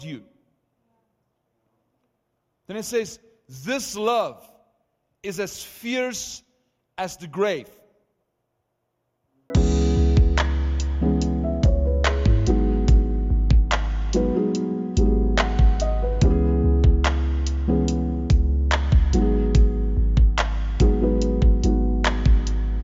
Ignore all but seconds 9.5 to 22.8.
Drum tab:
CC |x---------------|----------------|----------------|----------------|
HH |x---x-x-x-x-x-x-|x---x-x-x-x-x-x-|x---x-x-x-x-x-x-|x---x-x-x-x-x-x-|
CP |----x-------x---|----x-------x---|----x-------x---|----x-------x---|
BD |o--o------o--o--|o--o---------o--|o--o------o--o--|o--o--o--o---o--|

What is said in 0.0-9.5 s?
you. Then it says, This love is as fierce as the grave,